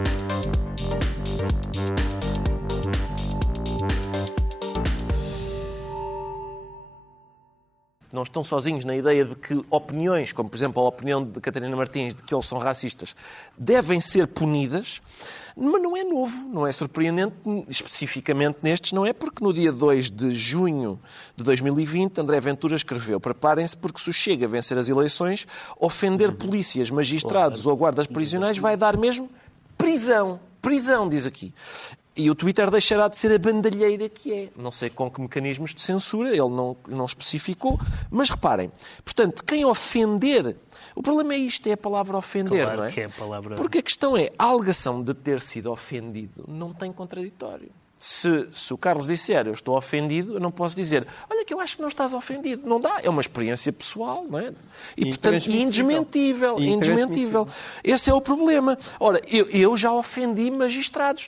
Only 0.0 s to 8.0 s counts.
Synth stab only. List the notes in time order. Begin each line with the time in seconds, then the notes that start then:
0.06 G3 D4 A#4
0.30 G3 D4 C5
0.91 G3 D4 A#4
1.39 G3 D4 A#4
1.98 G3 D4 A#4
2.22 G3 D4 A#4
2.46 G3 D4 A#4
2.70 G3 D4 A#4
3.90 G3 D4 A#4
4.14 G3 D4 C5
4.62 G3 D4 A#4
4.75 G3 D4 A4
5.10 G3 D4 A#4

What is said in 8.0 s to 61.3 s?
Não estão sozinhos na ideia de que opiniões, como por exemplo a opinião de Catarina Martins de que eles são racistas, devem ser punidas. Mas não é novo, não é surpreendente, especificamente nestes, não é porque no dia 2 de junho de 2020 André Ventura escreveu preparem-se porque se o Chega a vencer as eleições, ofender polícias, magistrados ou guardas prisionais vai dar mesmo prisão. Prisão, diz aqui. E o Twitter deixará de ser a bandalheira que é. Não sei com que mecanismos de censura, ele não, não especificou, mas reparem. Portanto, quem ofender. O problema é isto, é a palavra ofender, Claro não é? que é a palavra- Porque a questão é, a alegação de ter sido ofendido não tem contraditório. Se, se o Carlos disser eu estou ofendido, eu não posso dizer olha que eu acho que não estás ofendido. Não dá. É uma experiência pessoal, não é? E, portanto, indesmentível. Indesmentível. Esse é o problema. Ora, eu, eu já ofendi magistrados.